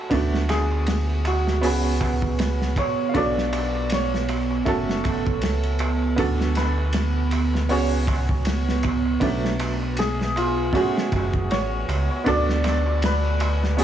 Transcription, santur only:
Already playing: F#4 A4
0.50 G#4
1.27 F#4
1.65 B4
2.78 C#5
3.09 F5
3.17 D5
3.93 C#5
4.69 A4
6.56 B4
7.70 C#5
9.99 G#4
10.37 F4
10.74 F#4
11.51 C#5
12.28 D5
13.05 B4
13.80 G#4

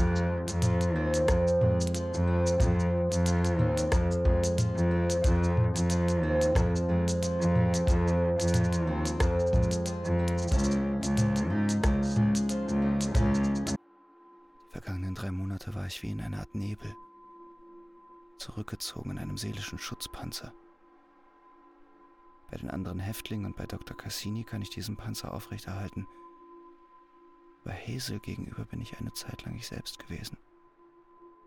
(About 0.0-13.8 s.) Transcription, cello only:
Already playing: F2
0.48 F2
0.95 D#2
1.28 F2
1.61 F2
2.13 F2
2.60 F2
3.12 F2
3.59 D#2
3.92 F2
4.25 F2
4.76 F2
5.24 F2
5.75 F2
6.23 D#2
6.55 F2
6.89 F2
7.40 F2
7.87 F2
8.39 F2
8.87 D#2
9.20 F2
9.53 F2
10.04 F2
10.51 C#2
11.03 C#2
11.50 G#2
11.84 C#2
12.16 C#2
12.68 C#2
13.15 C#2
13.67 C#2

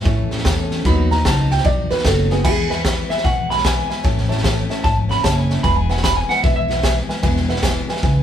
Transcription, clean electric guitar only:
2.45 G#4
2.70 B4
3.10 E5
3.24 F#5
3.50 B5
3.65 G#5
4.84 A5
5.11 B5
5.23 A5
5.37 G#5
5.63 B5
5.76 G#5
5.90 F#5
6.04 B5
6.17 G#5
6.29 F#5
6.43 E5
6.56 E5

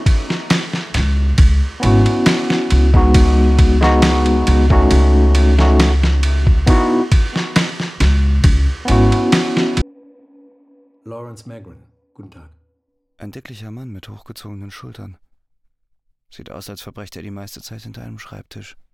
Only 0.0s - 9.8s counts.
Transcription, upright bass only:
0.95 C#2
1.39 C#2
1.83 G#1
2.72 C#2
4.48 C#2
4.91 C#2
8.00 C#2
8.44 C#2
8.89 G#1
9.77 C#2

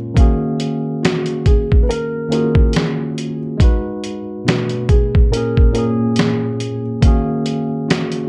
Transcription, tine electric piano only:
Already playing: A#2 G#3 C#4 F4 A#4
0.14 D#3 A#3 C#4 F5
0.20 F#4 G#4
2.28 D#3 A#3 C#4 F4
2.33 F#4 G#4
3.58 G#3 D#4
3.62 F#4 B4
4.45 B2 A3 D4
4.51 B4
5.31 A#2 A#3
5.35 C#4 G#4
5.72 A#2 A#3
5.76 C#4 G#4
7.01 D#3 A#3 C#4 F5
7.06 F#4 G#4

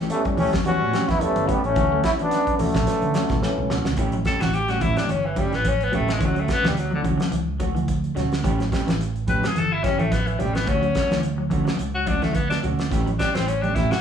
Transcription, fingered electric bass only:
0.53 E2
0.81 A2
1.09 E2
1.37 G1
1.64 A1
1.76 D2
2.75 A1
3.03 D3
3.30 A1
3.58 C#2
3.86 D2
3.97 A1
4.42 A1
4.82 A2
4.97 muted fingered electric bass stroke
5.09 G1
5.52 A1
5.93 A1
6.21 D2
6.63 D2
7.04 D3
7.20 muted fingered electric bass stroke
7.31 C#2
7.75 D2
8.15 D2
8.44 A1
8.87 A1
9.28 A2
9.44 muted fingered electric bass stroke
9.56 G1
10.00 A1
10.40 A1
10.67 D2
11.11 D2
11.51 D3
11.67 muted fingered electric bass stroke
11.79 C#2
12.23 D2
12.63 D2
12.92 A1
13.35 A1
13.76 A2
13.91 muted fingered electric bass stroke

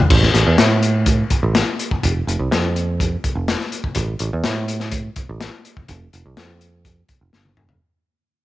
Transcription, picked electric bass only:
0.10 A1
0.34 A1
0.47 E2
0.59 A2
1.43 A1
2.03 F1
2.27 F1
2.39 C2
2.51 F2
3.35 F1
3.96 A1
4.20 A1
4.33 E2
4.45 A2
5.29 A1
5.89 F1
6.13 F1
6.26 C2
6.37 F2
7.21 F1
7.33 G1
7.57 F1

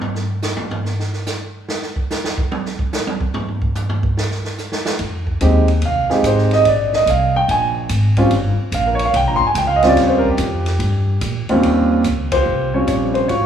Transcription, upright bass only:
4.99 F2
5.41 D#2
5.83 C2
6.09 muted upright bass stroke
6.23 G#1
6.65 A#1
7.06 C2
7.48 A#1
7.89 G#1
8.30 G1
8.57 muted upright bass stroke
8.72 A#1
9.14 C2
9.27 A#1
9.41 G1
9.55 C#2
9.95 D#2
10.37 F2
10.79 G2
11.21 A#2
11.49 muted upright bass stroke
11.63 D#2
12.05 C#2
12.46 C2
12.87 A#1
13.28 G#1

